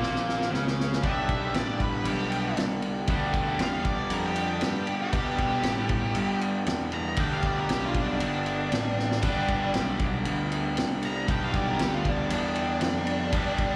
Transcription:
0.01 picked electric bass A#1, overdriven electric guitar A#2 A#3, snare
0.15 snare
0.29 snare
0.41 snare
0.52 picked electric bass C#2, overdriven electric guitar C#3 C#4, snare
0.67 snare
0.80 snare
0.92 snare
1.03 picked electric bass B1, overdriven electric guitar G3 B3 D4 G4, lead electric guitar E5, kick, ride
1.29 kick, ride
1.54 picked electric bass A1, lead electric guitar D5, snare, ride
1.80 lead electric guitar B4, kick, ride
2.05 picked electric bass B1, lead electric guitar G4, ride
2.32 ride
2.57 picked electric bass C2, snare, ride
2.82 ride
3.07 picked electric bass D2, overdriven electric guitar G3 B3 D4 G4, kick, ride
3.33 kick, ride
3.59 picked electric bass E2, lead electric guitar F5, snare, ride
3.85 lead electric guitar D5, muted picked electric bass stroke, kick, ride
4.10 picked electric bass F2, lead electric guitar A#4, ride
4.26 lead electric guitar G4
4.36 ride
4.61 picked electric bass G2, snare, ride
4.87 muted picked electric bass stroke, ride
5.02 lead electric guitar G4
5.12 picked electric bass B2, overdriven electric guitar G3 B3 D4 G4, kick, ride
5.38 lead electric guitar G4, kick, ride
5.63 picked electric bass A2, snare, ride
5.89 kick, ride
6.15 picked electric bass G2, ride
6.41 ride
6.66 picked electric bass E2, snare, ride
6.92 lead electric guitar A#5, ride
7.16 picked electric bass D2, overdriven electric guitar G3 B3 D4 G4, lead electric guitar G5, kick, ride
7.33 lead electric guitar F5
7.42 lead electric guitar D5, kick, ride
7.61 lead electric guitar A#4
7.69 picked electric bass B1, snare, ride
7.73 lead electric guitar G4
7.85 lead electric guitar F4
7.94 kick, ride
8.00 lead electric guitar D4
8.20 picked electric bass G1, lead electric guitar D4, ride
8.46 ride
8.72 picked electric bass A1, snare, ride
8.99 snare
9.11 snare
9.22 picked electric bass G1, overdriven electric guitar G3 B3 D4 G4, kick, ride, crash
9.48 kick, ride
9.74 picked electric bass B1, snare, ride
9.99 kick, ride
10.25 picked electric bass D2, ride
10.52 ride
10.77 picked electric bass C2, snare, ride
11.03 lead electric guitar A#5, ride
11.28 picked electric bass B1, overdriven electric guitar G3 B3 D4 G4, lead electric guitar G5, kick, ride
11.44 lead electric guitar F5
11.54 lead electric guitar D5, kick, ride
11.70 lead electric guitar A#4
11.79 picked electric bass D2, lead electric guitar G4, snare, ride
11.95 lead electric guitar F4
12.05 lead electric guitar D4, kick, ride
12.30 picked electric bass E2, lead electric guitar D4, ride
12.55 ride
12.81 picked electric bass F2, snare, ride
13.07 ride
13.32 picked electric bass G2, overdriven electric guitar G3 B3 D4 G4, kick, ride
13.58 muted picked electric bass stroke, kick, ride

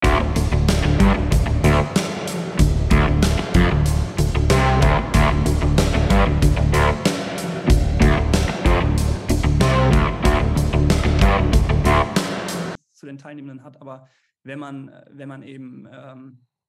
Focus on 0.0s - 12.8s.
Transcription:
0.03 fingered electric bass D1, overdriven electric guitar D2, kick, closed hi-hat
0.20 fingered electric bass D1, overdriven electric guitar D2
0.36 fingered electric bass D1, overdriven electric guitar D2, closed hi-hat
0.51 fingered electric bass D1, overdriven electric guitar D2
0.69 snare, closed hi-hat
0.84 fingered electric bass D1, overdriven electric guitar D2
1.00 fingered electric bass G1, overdriven electric guitar G2, kick, closed hi-hat
1.15 fingered electric bass D1, overdriven electric guitar D2
1.31 fingered electric bass D1, overdriven electric guitar D2, kick, closed hi-hat
1.46 fingered electric bass D1, overdriven electric guitar D2
1.63 fingered electric bass D1, overdriven electric guitar D2, closed hi-hat
1.96 snare, closed hi-hat
2.28 closed hi-hat
2.59 fingered electric bass D1, overdriven electric guitar D2, kick, closed hi-hat
2.91 fingered electric bass D1, overdriven electric guitar D2, kick, closed hi-hat
3.08 fingered electric bass D1, overdriven electric guitar D2
3.23 snare, closed hi-hat
3.39 muted overdriven electric guitar stroke, muted fingered electric bass stroke
3.54 fingered electric bass F1, overdriven electric guitar F2, kick, closed hi-hat
3.71 fingered electric bass D1, overdriven electric guitar D2
3.86 closed hi-hat
4.18 fingered electric bass D1, overdriven electric guitar D2, closed hi-hat
4.34 fingered electric bass D1, overdriven electric guitar D2
4.50 fingered electric bass C2, overdriven electric guitar C3, snare, closed hi-hat
4.81 fingered electric bass D1, overdriven electric guitar D2, kick, closed hi-hat
4.99 muted overdriven electric guitar stroke, muted fingered electric bass stroke
5.14 fingered electric bass D1, overdriven electric guitar D2, kick, closed hi-hat
5.31 fingered electric bass D1, overdriven electric guitar D2
5.46 fingered electric bass D1, overdriven electric guitar D2, closed hi-hat
5.62 fingered electric bass D1, overdriven electric guitar D2
5.78 snare, closed hi-hat
5.95 fingered electric bass D1, overdriven electric guitar D2
6.10 fingered electric bass G1, overdriven electric guitar G2, kick, closed hi-hat
6.26 fingered electric bass D1, overdriven electric guitar D2
6.42 fingered electric bass D1, overdriven electric guitar D2, kick, closed hi-hat
6.57 fingered electric bass D1, overdriven electric guitar D2
6.73 fingered electric bass D1, overdriven electric guitar D2, closed hi-hat
7.05 snare, closed hi-hat
7.38 closed hi-hat
7.68 fingered electric bass D1, overdriven electric guitar D2, kick, closed hi-hat
8.01 fingered electric bass D1, overdriven electric guitar D2, kick, closed hi-hat
8.17 fingered electric bass D1, overdriven electric guitar D2
8.34 snare, closed hi-hat
8.49 muted fingered electric bass stroke, muted overdriven electric guitar stroke
8.66 fingered electric bass F1, overdriven electric guitar F2, kick, closed hi-hat
8.81 fingered electric bass D1, overdriven electric guitar D2
8.98 closed hi-hat
9.29 fingered electric bass D1, overdriven electric guitar D2, closed hi-hat
9.44 fingered electric bass D1, overdriven electric guitar D2
9.61 fingered electric bass C2, overdriven electric guitar C3, snare, closed hi-hat
9.91 fingered electric bass D1, overdriven electric guitar D2, kick, closed hi-hat
10.09 muted overdriven electric guitar stroke, muted fingered electric bass stroke
10.24 fingered electric bass D1, overdriven electric guitar D2, kick, closed hi-hat
10.40 fingered electric bass D1, overdriven electric guitar D2
10.56 fingered electric bass D1, overdriven electric guitar D2, closed hi-hat
10.73 fingered electric bass D1, overdriven electric guitar D2
10.90 snare, closed hi-hat
11.04 fingered electric bass D1, overdriven electric guitar D2
11.21 fingered electric bass G1, overdriven electric guitar G2, kick, closed hi-hat
11.37 fingered electric bass D1, overdriven electric guitar D2
11.53 fingered electric bass D1, overdriven electric guitar D2, kick, closed hi-hat
11.68 fingered electric bass D1, overdriven electric guitar D2
11.84 fingered electric bass D1, overdriven electric guitar D2, closed hi-hat
12.16 snare, closed hi-hat
12.48 closed hi-hat

